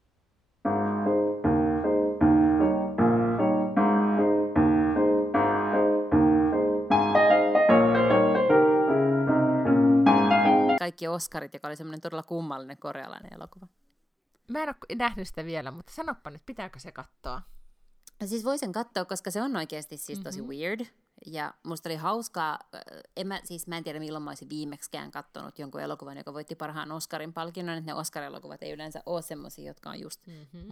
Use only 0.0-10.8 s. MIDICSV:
0, 0, Header, 1, 2, 480
1, 0, Start_track
1, 0, Key_signature, -4, "major"
1, 0, Tempo, 391901
1, 778, Time_signature, 4, 2, 24, 8
1, 13202, End_track
2, 0, Start_track
2, 0, Title_t, "Upright piano"
2, 0, Program_c, 0, 0
2, 794, Note_on_c, 0, 44, 50
2, 798, Note_on_c, 0, 32, 49
2, 999, Control_c, 0, 64, 127
2, 1195, Note_off_c, 0, 44, 0
2, 1197, Note_off_c, 0, 32, 0
2, 1275, Control_c, 0, 64, 0
2, 1279, Note_on_c, 0, 56, 31
2, 1288, Note_on_c, 0, 63, 30
2, 1297, Note_on_c, 0, 72, 38
2, 1537, Note_off_c, 0, 56, 0
2, 1544, Note_off_c, 0, 63, 0
2, 1550, Note_off_c, 0, 72, 0
2, 1762, Note_on_c, 0, 51, 52
2, 1765, Note_on_c, 0, 39, 49
2, 2160, Note_off_c, 0, 51, 0
2, 2161, Note_off_c, 0, 39, 0
2, 2246, Note_on_c, 0, 56, 34
2, 2250, Note_on_c, 0, 63, 32
2, 2252, Note_on_c, 0, 72, 35
2, 2502, Note_off_c, 0, 56, 0
2, 2506, Note_off_c, 0, 63, 0
2, 2507, Note_off_c, 0, 72, 0
2, 2703, Note_on_c, 0, 39, 48
2, 2708, Note_on_c, 0, 51, 57
2, 2930, Control_c, 0, 64, 127
2, 3109, Note_off_c, 0, 39, 0
2, 3112, Note_off_c, 0, 51, 0
2, 3178, Note_on_c, 0, 55, 34
2, 3185, Note_on_c, 0, 63, 33
2, 3189, Note_on_c, 0, 73, 36
2, 3194, Control_c, 0, 64, 0
2, 3442, Note_off_c, 0, 55, 0
2, 3447, Note_off_c, 0, 63, 0
2, 3451, Note_off_c, 0, 73, 0
2, 3651, Note_on_c, 0, 46, 52
2, 3657, Note_on_c, 0, 34, 56
2, 4063, Note_off_c, 0, 46, 0
2, 4066, Note_off_c, 0, 34, 0
2, 4143, Note_on_c, 0, 55, 37
2, 4146, Note_on_c, 0, 63, 39
2, 4157, Note_on_c, 0, 73, 40
2, 4406, Note_off_c, 0, 55, 0
2, 4408, Note_off_c, 0, 63, 0
2, 4416, Note_off_c, 0, 73, 0
2, 4612, Note_on_c, 0, 32, 54
2, 4612, Note_on_c, 0, 44, 68
2, 4866, Control_c, 0, 64, 127
2, 5023, Note_off_c, 0, 32, 0
2, 5024, Note_off_c, 0, 44, 0
2, 5105, Note_on_c, 0, 56, 41
2, 5109, Control_c, 0, 64, 0
2, 5115, Note_on_c, 0, 63, 41
2, 5123, Note_on_c, 0, 72, 40
2, 5368, Note_off_c, 0, 56, 0
2, 5375, Note_off_c, 0, 63, 0
2, 5381, Note_off_c, 0, 72, 0
2, 5580, Note_on_c, 0, 39, 59
2, 5585, Note_on_c, 0, 51, 54
2, 5989, Note_off_c, 0, 39, 0
2, 5991, Note_off_c, 0, 51, 0
2, 6062, Note_on_c, 0, 56, 43
2, 6076, Note_on_c, 0, 63, 40
2, 6076, Note_on_c, 0, 72, 45
2, 6326, Note_off_c, 0, 56, 0
2, 6336, Note_off_c, 0, 63, 0
2, 6336, Note_off_c, 0, 72, 0
2, 6540, Note_on_c, 0, 32, 62
2, 6543, Note_on_c, 0, 44, 69
2, 6788, Control_c, 0, 64, 127
2, 6949, Note_off_c, 0, 32, 0
2, 6951, Note_off_c, 0, 44, 0
2, 7015, Note_on_c, 0, 56, 37
2, 7018, Note_on_c, 0, 63, 41
2, 7022, Note_on_c, 0, 72, 41
2, 7030, Control_c, 0, 64, 0
2, 7281, Note_off_c, 0, 56, 0
2, 7283, Note_off_c, 0, 63, 0
2, 7286, Note_off_c, 0, 72, 0
2, 7490, Note_on_c, 0, 39, 58
2, 7496, Note_on_c, 0, 51, 57
2, 7904, Note_off_c, 0, 39, 0
2, 7907, Note_off_c, 0, 51, 0
2, 7985, Note_on_c, 0, 56, 37
2, 7989, Note_on_c, 0, 63, 34
2, 7992, Note_on_c, 0, 72, 41
2, 8248, Note_off_c, 0, 56, 0
2, 8251, Note_off_c, 0, 63, 0
2, 8254, Note_off_c, 0, 72, 0
2, 8453, Note_on_c, 0, 32, 45
2, 8457, Note_on_c, 0, 44, 57
2, 8469, Note_on_c, 0, 80, 74
2, 8702, Control_c, 0, 64, 127
2, 8757, Note_on_c, 0, 75, 74
2, 8763, Note_off_c, 0, 80, 0
2, 8865, Note_off_c, 0, 32, 0
2, 8867, Note_off_c, 0, 44, 0
2, 8930, Note_on_c, 0, 56, 37
2, 8937, Note_on_c, 0, 63, 31
2, 8941, Note_off_c, 0, 75, 0
2, 8941, Note_on_c, 0, 72, 37
2, 8943, Note_on_c, 0, 77, 67
2, 8957, Control_c, 0, 64, 0
2, 9198, Note_off_c, 0, 56, 0
2, 9202, Note_off_c, 0, 63, 0
2, 9206, Note_off_c, 0, 72, 0
2, 9240, Note_off_c, 0, 77, 0
2, 9247, Note_on_c, 0, 75, 68
2, 9415, Note_on_c, 0, 46, 61
2, 9416, Note_on_c, 0, 34, 56
2, 9426, Note_off_c, 0, 75, 0
2, 9427, Note_on_c, 0, 73, 73
2, 9660, Control_c, 0, 64, 127
2, 9722, Note_off_c, 0, 73, 0
2, 9732, Note_on_c, 0, 72, 74
2, 9827, Note_off_c, 0, 34, 0
2, 9827, Note_off_c, 0, 46, 0
2, 9909, Note_off_c, 0, 72, 0
2, 9914, Note_on_c, 0, 55, 34
2, 9914, Note_on_c, 0, 63, 38
2, 9917, Note_on_c, 0, 70, 36
2, 9918, Control_c, 0, 64, 0
2, 9925, Note_on_c, 0, 73, 76
2, 10175, Note_off_c, 0, 55, 0
2, 10175, Note_off_c, 0, 63, 0
2, 10177, Note_off_c, 0, 70, 0
2, 10211, Note_off_c, 0, 73, 0
2, 10225, Note_on_c, 0, 72, 68
2, 10395, Note_on_c, 0, 51, 48
2, 10396, Note_off_c, 0, 72, 0
2, 10406, Note_on_c, 0, 70, 63
2, 10422, Note_on_c, 0, 67, 55
2, 10614, Control_c, 0, 64, 127
2, 10774, Note_off_c, 0, 51, 0
2, 10790, Note_off_c, 0, 67, 0
2, 10872, Note_on_c, 0, 49, 55
2, 10881, Control_c, 0, 64, 0
2, 10888, Note_on_c, 0, 64, 49
2, 11252, Note_off_c, 0, 49, 0
2, 11262, Note_off_c, 0, 64, 0
2, 11354, Note_on_c, 0, 48, 50
2, 11371, Note_on_c, 0, 63, 51
2, 11733, Note_off_c, 0, 48, 0
2, 11743, Note_off_c, 0, 63, 0
2, 11821, Note_on_c, 0, 46, 52
2, 11839, Note_on_c, 0, 61, 56
2, 12131, Note_off_c, 0, 70, 0
2, 12205, Note_off_c, 0, 46, 0
2, 12216, Note_off_c, 0, 61, 0
2, 12322, Note_on_c, 0, 44, 65
2, 12323, Note_on_c, 0, 32, 55
2, 12326, Note_on_c, 0, 80, 79
2, 12536, Control_c, 0, 64, 127
2, 12611, Note_off_c, 0, 80, 0
2, 12623, Note_on_c, 0, 77, 82
2, 12721, Note_off_c, 0, 44, 0
2, 12722, Note_off_c, 0, 32, 0
2, 12794, Note_off_c, 0, 77, 0
2, 12795, Note_on_c, 0, 56, 44
2, 12796, Note_on_c, 0, 60, 42
2, 12798, Control_c, 0, 64, 0
2, 12798, Note_on_c, 0, 63, 39
2, 12805, Note_on_c, 0, 79, 68
2, 13055, Note_off_c, 0, 56, 0
2, 13056, Note_off_c, 0, 60, 0
2, 13058, Note_off_c, 0, 63, 0
2, 13090, Note_off_c, 0, 79, 0
2, 13092, Note_on_c, 0, 77, 73
2, 13202, Note_off_c, 0, 77, 0
2, 13202, End_track
0, 0, End_of_file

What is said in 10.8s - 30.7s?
kaikki Oscarit, joka oli semmoinen todella kummallinen korealainen elokuva. Mä en ole nähnyt sitä vielä, mutta sanoppa nyt, pitääkö se katsoa? No Siis voisin katsoa, koska se on oikeasti siis tosi mm-hmm. weird. Ja musta oli hauskaa, en mä, siis mä en tiedä milloin mä olisin viimeksikään katsonut jonkun elokuvan, joka voitti parhaan Oscarin palkinnon, että ne Oscar-elokuvat ei yleensä ole semmoisia, jotka on just mm-hmm.